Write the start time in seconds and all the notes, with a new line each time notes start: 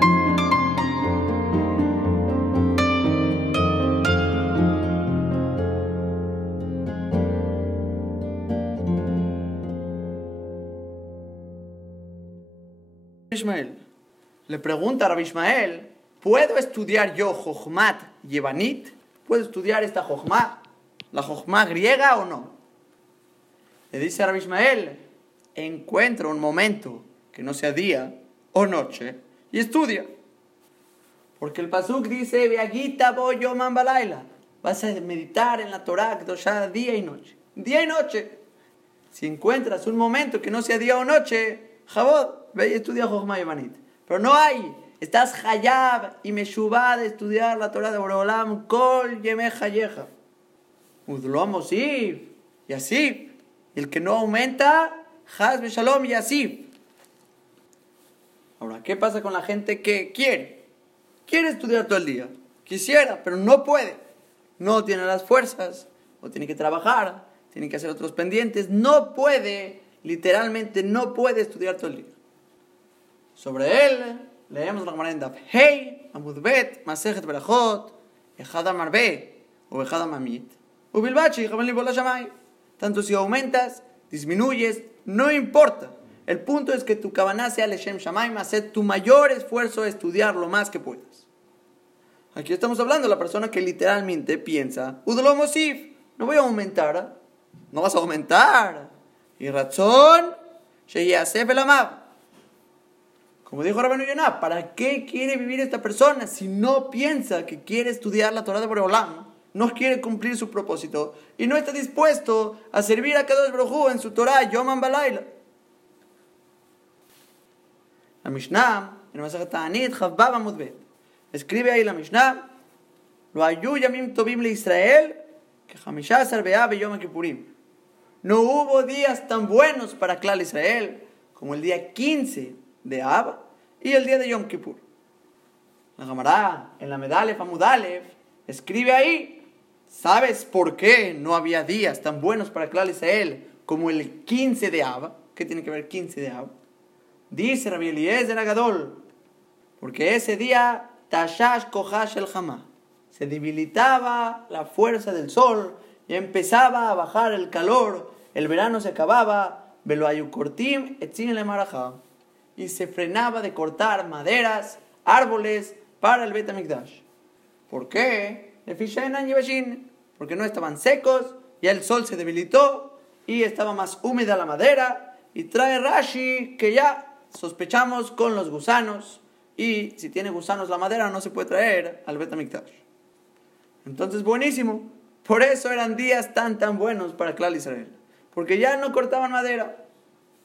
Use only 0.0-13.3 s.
Already playing: F2 G#3
0.01 F3 D#4 G#4 C6
0.26 C4 D4
0.38 D6
0.51 C3 C6
0.77 C4 G#4 A#5
1.02 F2 D4 G4
1.28 A#3
1.53 G3 D#4 G4
1.78 D4
2.04 F2
2.28 C4 G4
2.53 F2 C4 G4
2.78 C4 D5
3.04 D#3 D#4 G4
3.31 D#4
3.54 F2 D#5
3.80 C4 G4
4.05 F2 C4 G#4 F5
4.33 G#3
4.55 F3 D#4 G#4
4.83 D#4
5.07 C3
5.31 C4 G#4
5.57 F2 G#4
6.60 C4
6.86 G#3 C4 G#4
7.11 F2 G3 A#3 D4 G4
8.21 D4
8.49 A#3 D4 G4
8.77 F2
8.87 F3
8.97 G#3
9.07 C4
9.17 G#4
9.63 G#4
9.69 C5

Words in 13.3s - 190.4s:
Ishmael. Le pregunta a Rabbi Ishmael, ¿Puedo estudiar yo Jochmat Yevanit? ¿Puedo estudiar esta Jochma, la Jochma griega o no? Le dice a Ismael, encuentra un momento que no sea día o noche y estudia. Porque el Pasuk dice, Beagita boyo mambalaila. Vas a meditar en la Torah ya día y noche. Día y noche. Si encuentras un momento que no sea día o noche, Jabod, ve y estudia Jochma Yevanit. Pero no hay Estás hayab y meshubá de estudiar la Torah de Borolam, kol yeme hayeja. Udlom y así. El que no aumenta, haz shalom y así. Ahora, ¿qué pasa con la gente que quiere? Quiere estudiar todo el día. Quisiera, pero no puede. No tiene las fuerzas, o tiene que trabajar, tiene que hacer otros pendientes. No puede, literalmente no puede estudiar todo el día. Sobre él leemos la Gemara en Daf Hey, Amudbet, Masejet Berachot, Ejada Marbe, o Ejada Mamit, Ubilbachi, Libola Shamay. Tanto si aumentas, disminuyes, no importa. El punto es que tu cabana sea Leshem Shamayim, hacer tu mayor esfuerzo a estudiar lo más que puedas. Aquí estamos hablando de la persona que literalmente piensa, Udolomosif, no voy a aumentar, no vas a aumentar. Y razón, Sheyasef el Amab. Como dijo Rabenu Yonah, ¿para qué quiere vivir esta persona si no piensa que quiere estudiar la Torah de Boreolam? No quiere cumplir su propósito y no está dispuesto a servir a Kadosh Baruj en su Torah, Yoman Balayla. La Mishnah, en el Ta'anit, Chavbab Amudbet, escribe ahí la Mishnah, lo ayu yamim tobim le Israel, que Hamishasar Be'ab Yom Kippurim. no hubo días tan buenos para Clal Israel como el día 15 de Ab y el día de Yom Kippur. La Gamará, en la medalla Famudalev, escribe ahí, ¿sabes por qué no había días tan buenos para Clal Israel como el 15 de Ab? ¿Qué tiene que ver 15 de Ab? Dice Rabbi Eliezer Agadol, porque ese día Tashash Kohash el Hamá se debilitaba la fuerza del sol y empezaba a bajar el calor, el verano se acababa, Beloayukortim le Marajá, y se frenaba de cortar maderas, árboles para el Betamikdash. ¿Por qué? Porque no estaban secos, ya el sol se debilitó y estaba más húmeda la madera, y trae Rashi que ya sospechamos con los gusanos, y si tiene gusanos la madera no se puede traer al Betamikdash. Entonces, buenísimo. Por eso eran días tan, tan buenos para Clal Israel. Porque ya no cortaban madera.